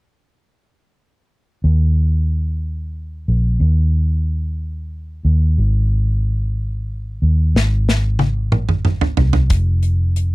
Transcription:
1.64 D#2
3.28 A#1
3.60 D#2
5.25 D#2
5.58 G#1
7.22 D#2
7.55 G#1, snare
7.89 snare
8.19 high tom
8.52 mid tom
8.69 mid tom
8.85 mid tom
9.01 floor tom
9.17 C2, floor tom
9.33 floor tom
9.50 F1, kick, closed hi-hat
9.83 closed hi-hat
10.16 closed hi-hat

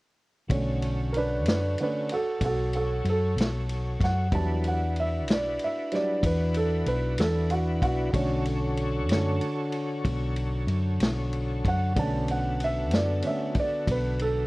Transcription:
0.48 B1 D3 A3 C#4 F#4 A4 C#5, kick, ride
0.82 ride
1.12 A#4, ride
1.17 D4 B4
1.45 F#2 D4, snare, ride
1.50 B4
1.78 D3 A3 C#4, ride
1.82 D4 B4
2.09 F#4, ride
2.14 A4
2.41 B1 F#4, kick, ride
2.46 A4
2.73 F#4 A4, ride
3.05 F#2, ride
3.10 A4
3.36 B1, ride
3.41 snare
3.69 ride
4.00 F#2, kick, ride
4.04 F#5, snare
4.32 E2 F#3 G3 D4 E4 F#4 B4 A5, kick, ride
4.64 F#5, ride
4.96 E5, ride
5.26 B1, snare, ride
5.32 D5
5.59 ride
5.64 E5
5.91 F#3 G3 D4 D5, snare, ride
6.23 E2 B4, kick, ride
6.54 A4, ride
6.86 B1 B4, ride
7.18 E2 A4, snare, ride
7.50 F#4, ride
7.82 B1 F#4, kick, ride
8.13 B1 D3 A3 C#4 F#4 A4 C#5, kick, ride
8.45 ride
8.77 ride
9.09 F#2 D3 A3 C#4, snare, ride
9.41 ride
9.72 ride
10.05 B1, kick, ride
10.36 ride
10.67 F#2, ride
11.00 B1, snare, ride
11.33 ride
11.65 F#2 F#5, kick, ride
11.95 B1 D3 A3 B3 C#4 F#4 A4, kick, ride
11.99 A5
12.28 F#5, ride
12.60 ride
12.64 E5
12.91 F#2 D5, snare, ride
13.22 D3 A3 C#4, ride
13.27 E5
13.55 kick, ride
13.59 D5
13.87 B1 B4, kick, ride
14.19 A4, ride

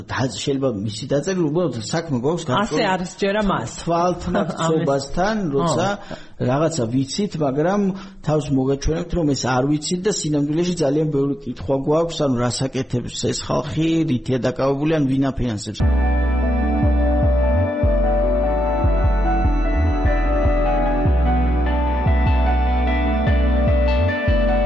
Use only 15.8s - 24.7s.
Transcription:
Already playing: A3 B3 D4 A4 D5 E5 F#5 A5
15.82 B1 A5
16.01 B3 F#5
16.22 B3
16.42 B3 E5
16.63 D4
16.82 B1 D5
17.03 B3
17.23 B1 B3 E5
17.43 A5
17.53 F#2
17.63 B3 D5
17.83 F#1 F#3 A3 C#4 E4 F#4 A4 E5
18.03 E4 F#5
18.23 F#4
18.34 G#1
18.43 F#5 A5
18.64 E4
18.84 F#1 E4 E5
19.04 F#1 A5
19.24 E4 F#5
19.44 E1 E3 B3 D4 F#4 G#4
19.65 D4 E5
19.75 E2
19.85 E4
19.90 E1
20.05 E1 D5 E5
20.25 G#1 D4
20.35 E1
20.45 E1 D4 E5
20.65 F#5 G#5
20.85 D4 G#5
21.05 B1 A3 B3 A4 D5
21.25 B3 F#5
21.46 D4
21.66 D5 A5
21.87 B3
22.06 B1 B3 E5
22.26 B1 A5
22.46 B3 F#5
22.66 B3
22.87 B3 E5
23.07 D4
23.26 B1 D5
23.48 B3
23.67 B1 B3 E5
23.88 A5
23.98 F#2
24.08 B3 D5
24.27 F#1 F#3 A3 C#4 E4 F#4 A4 E5
24.48 E4 F#5

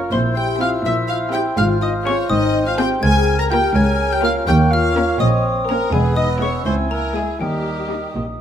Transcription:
Already playing: A#4 C#6
0.11 A#1 A#2 C4 E4 C5 C6 E6
0.36 G4 G5 G6
0.60 C4 E4 F4 G4 F5 F6
0.84 A#1 A#2 E4 E5 E6
1.09 F4 F5 F6
1.32 C4 E4 G4 G5 G6
1.56 G#1 G#2 F4 F5 F6
1.81 D#4 D#5 D#6
2.05 C4 C#4 F4 G#4 C#5 C#6
2.30 G#1 G#2 C4 D#4 D#5 D#6
2.66 F4 F5 F6
2.78 C4 F4 G4 G#4 G5 G6
3.02 C#2 G#4 A#4 G#5 F6 G#6
3.39 A#4 A#5 A#6
3.50 A#3 F4 G4 A#4 G5 G6
3.75 C#2 C#4 G#4 G#5 G#6
4.11 G4 G5 G6
4.23 A#3 F4 A#4 F5 F6
4.47 D#2 A#3 G4 C#5 G5 G6
4.71 F4 F5 F6
4.95 A#3 C#4 A#4
5.19 A#1 A#2 C4 D#4 D#5 D#6
5.68 A#3 C#4 A#4 A#5
5.92 E1 E2 G#3 B3 G#4 B4 G#5 E6
6.16 D#4 D#5 D#6
6.41 G#3 B3 C#4 E4 C#5 C#6
6.65 C#2 C4 E4 C5 G#5 C6
6.90 A#3 A#4 A#5
7.15 G#3 A#3 E4 G#4 G#5
7.40 D#2 G3 D#4 G4 A#4 G5 D#6
7.90 G3 A#3 D#4
8.15 A#1 A#2 D#5

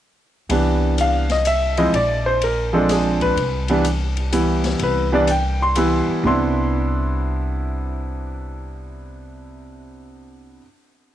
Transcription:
0.49 C2 E3 G3 B3 D4, ride
0.98 F5, hi-hat pedal, ride
1.30 D#5, snare, ride
1.45 E5, hi-hat pedal, ride
1.77 F3 G#3 C4 E4 D#5, ride
1.93 A#1 D5, ride
2.26 C5
2.42 A#4, ride
2.73 F3 G#3 C4 D4 A4
2.89 G#4, snare, hi-hat pedal, ride
3.21 B4, kick, ride
3.36 C2, ride
3.68 E3 G3 B3 D4, ride
3.85 hi-hat pedal, ride
4.17 ride
4.32 E3 G3 B3 E4, hi-hat pedal, ride
4.64 snare, ride
4.79 C2, ride
4.83 B4
5.12 E3 G3 B3 D4 D5
5.27 G5, hi-hat pedal, ride
5.62 C6
5.76 E3 G3 B3 E4, hi-hat pedal, ride
6.07 muted upright bass stroke
6.23 C2 C3 B3 D4 E4 C6

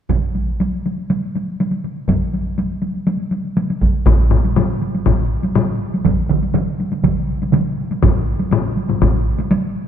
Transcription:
0.10 taiko, taiko high
0.22 taiko high
0.35 taiko high
0.48 taiko high
0.60 taiko high
0.73 taiko high
0.86 taiko high
0.98 taiko high
1.10 taiko high
1.23 taiko high
1.36 taiko high
1.48 taiko high
1.60 taiko high
1.71 taiko high
1.84 taiko high
1.97 taiko high
2.08 taiko, taiko high
2.22 taiko high
2.34 taiko high
2.45 taiko high
2.58 taiko high
2.70 taiko high
2.82 taiko high
2.94 taiko high
3.07 taiko high
3.19 taiko high
3.31 taiko high
3.44 taiko high
3.57 taiko high
3.70 taiko high
3.82 taiko, taiko high
3.95 taiko high
4.06 taiko, taiko low-mid, taiko high
4.31 taiko low-mid
4.45 taiko high
4.56 taiko low-mid, taiko high
4.82 taiko high
4.95 taiko high
5.06 taiko, taiko low-mid, taiko high
5.43 taiko high
5.55 taiko low-mid, taiko high
5.94 taiko high
6.05 taiko, taiko mid, taiko high
6.29 taiko mid
6.43 taiko high
6.54 taiko mid, taiko high
6.80 taiko high
6.92 taiko high
7.03 taiko, taiko mid, taiko high
7.42 taiko high
7.52 taiko mid, taiko high
7.91 taiko high
8.02 taiko, taiko low-mid, taiko high
8.40 taiko high
8.51 taiko low-mid, taiko high
8.77 taiko high
8.89 taiko low-mid, taiko high
9.02 taiko, taiko low-mid, taiko high
9.39 taiko high
9.51 taiko high

